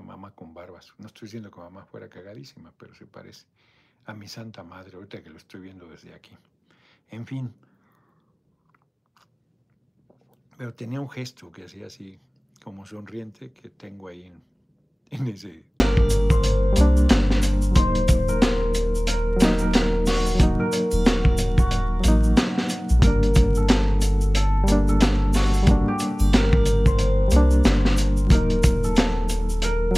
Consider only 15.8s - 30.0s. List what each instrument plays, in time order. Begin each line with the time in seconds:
Already playing: sub bass G1, reed electric piano G3 A#3 D4, hammered dulcimer G4
15.80 hammered dulcimer A#4
15.97 kick
16.10 closed hi-hat, shaker
16.30 hammered dulcimer C5, kick, shaker
16.43 closed hi-hat, shaker
16.73 reed electric piano G3, closed hi-hat, shaker
16.77 sub bass C2, reed electric piano A#3
16.81 reed electric piano D4
16.97 shaker
17.09 sub bass G1, snare, closed hi-hat, shaker
17.30 snare
17.42 closed hi-hat, shaker
17.62 shaker
17.71 reed electric piano F#3, shaker
17.75 sub bass D#1, reed electric piano A#3 D#4, hammered dulcimer C5, kick, closed hi-hat
17.95 closed hi-hat
18.08 kick, closed hi-hat, shaker
18.28 hammered dulcimer A#4, shaker
18.42 snare, closed hi-hat, shaker
18.74 closed hi-hat, shaker
18.95 shaker
19.07 hammered dulcimer A#4, closed hi-hat, shaker
19.36 reed electric piano F#3, closed hi-hat, shaker
19.41 reed electric piano A#3, snare
19.45 reed electric piano D#4
19.59 hammered dulcimer A#4, shaker
19.73 snare, closed hi-hat, shaker
20.06 hammered dulcimer F#4, snare, open hi-hat, shaker
20.26 shaker
20.35 reed electric piano F#3
20.39 reed electric piano A#3 D#4, kick, closed hi-hat, shaker
20.60 hammered dulcimer A#4
20.72 closed hi-hat, shaker
20.91 sub bass D#1, triangle, shaker
21.05 hammered dulcimer F#4, snare, closed hi-hat, shaker
21.25 kick
21.38 closed hi-hat, shaker
21.58 hammered dulcimer F#4, kick, shaker
21.71 closed hi-hat, shaker
22.00 reed electric piano F#3 A#3, closed hi-hat, shaker
22.05 sub bass A1, reed electric piano D#4
22.23 shaker
22.37 snare, closed hi-hat, shaker
22.58 snare
22.69 closed hi-hat, shaker
22.89 sub bass A#1, shaker
22.99 reed electric piano G3 A#3, kick, closed hi-hat, shaker
23.04 reed electric piano D4, hammered dulcimer A#4
23.23 closed hi-hat
23.34 kick, closed hi-hat, shaker
23.55 hammered dulcimer A4, shaker
23.68 snare, closed hi-hat, shaker
24.01 closed hi-hat, shaker
24.21 shaker
24.35 hammered dulcimer A4, closed hi-hat, shaker
24.64 reed electric piano G3, shaker
24.68 reed electric piano A#3 D4, closed hi-hat
24.88 hammered dulcimer A4, shaker
25.00 snare, closed hi-hat, shaker
25.33 hammered dulcimer F#4, snare, open hi-hat, shaker
25.54 shaker
25.63 reed electric piano G3
25.67 reed electric piano A#3, kick, closed hi-hat, shaker
25.71 reed electric piano D4
25.88 hammered dulcimer G4
25.99 closed hi-hat, shaker
26.19 sub bass G1, triangle, shaker
26.33 hammered dulcimer A#4, snare, closed hi-hat, shaker
26.53 kick
26.65 closed hi-hat, shaker
26.86 hammered dulcimer C5, kick, shaker
26.99 closed hi-hat, shaker
27.28 sub bass C2, reed electric piano G3, closed hi-hat, shaker
27.32 reed electric piano A#3
27.36 reed electric piano D4
27.51 shaker
27.64 sub bass G1, snare, closed hi-hat, shaker
27.85 snare
27.97 closed hi-hat, shaker
28.17 shaker
28.27 sub bass D#1, reed electric piano F#3 A#3, kick, shaker
28.31 reed electric piano D#4, hammered dulcimer A#4, closed hi-hat
28.50 closed hi-hat
28.63 kick, closed hi-hat, shaker
28.84 hammered dulcimer A4, shaker
28.95 snare, closed hi-hat, shaker
29.29 closed hi-hat, shaker
29.49 shaker
29.62 hammered dulcimer A#4, closed hi-hat, shaker
29.91 reed electric piano F#3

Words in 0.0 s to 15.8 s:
mamá con barbas. No estoy diciendo que mamá fuera cagadísima, pero se parece a mi santa madre, ahorita que lo estoy viendo desde aquí. En fin. Pero tenía un gesto que hacía así, como sonriente, que tengo ahí en, ese